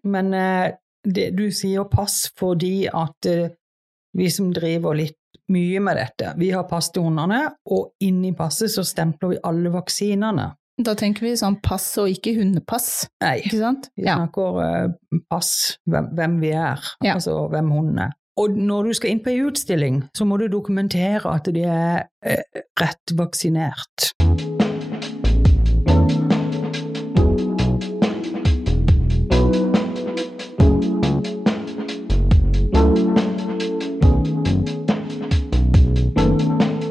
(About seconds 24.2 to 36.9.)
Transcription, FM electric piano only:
Already playing: D#3 A3 B3 C#4 G#4
25.86 D#3 A3 B3 C#4 A4
27.15 F#3 B3 D#4 E4 G#4
29.30 F#3 B3 D#4 E4 B4
30.58 F#3 A3 C#4 E4 G#4
32.72 F#3 A3 C#4 E4 A4
34.01 D#3 A3 B3 C#4 G#4
36.16 D#3 A3 B3 C#4 A4

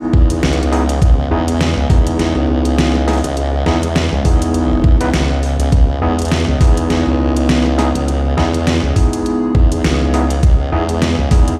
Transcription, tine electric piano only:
Already playing: B3 D#4 E4 G#4
0.72 B3 D#4 E4 G#4
1.31 B3 D#4 E4 G#4
1.90 B3 D#4 E4 G#4
3.07 B3 D#4 E4 G#4
3.66 B3 D#4 E4 G#4
4.25 B3 D#4 E4 G#4
5.00 B3 D#4 E4 B4
6.02 B3 D#4 E4 G#4
6.61 B3 D#4 E4 G#4
7.78 B3 D#4 E4 G#4
8.37 B3 D#4 E4 G#4
8.96 B3 D#4 E4 G#4
10.14 B3 D#4 E4 G#4
10.72 B3 D#4 E4 G#4
11.31 B3 D#4 E4 G#4

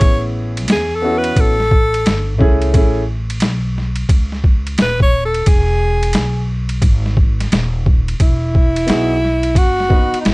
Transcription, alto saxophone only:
Already playing: C#5
0.72 G#4
0.95 A4
1.18 B4
1.40 A4
4.82 B4
5.02 C#5
5.25 A4
5.48 G#4
8.21 E4
9.58 F#4
10.20 D#4
10.26 E4

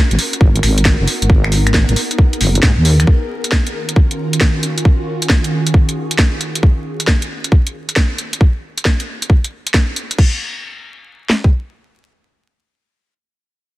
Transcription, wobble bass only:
0.11 G#1
0.41 G#1
0.63 G#1
1.00 F#1
1.22 G#1
1.89 G#1
2.41 F#1
2.63 G#2
2.78 D#2

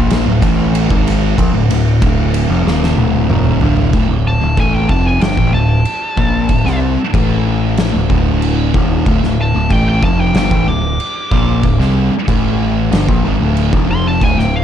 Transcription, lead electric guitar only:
4.27 A5
4.60 G#5
4.75 G5
4.90 A5
5.07 G#5
5.22 G5
5.54 A5
9.41 A5
9.73 G5
9.89 G5
10.04 A5
10.20 G5
10.37 G5
10.68 D6
13.91 C6
14.07 A5
14.24 G#5
14.39 G5
14.56 F5

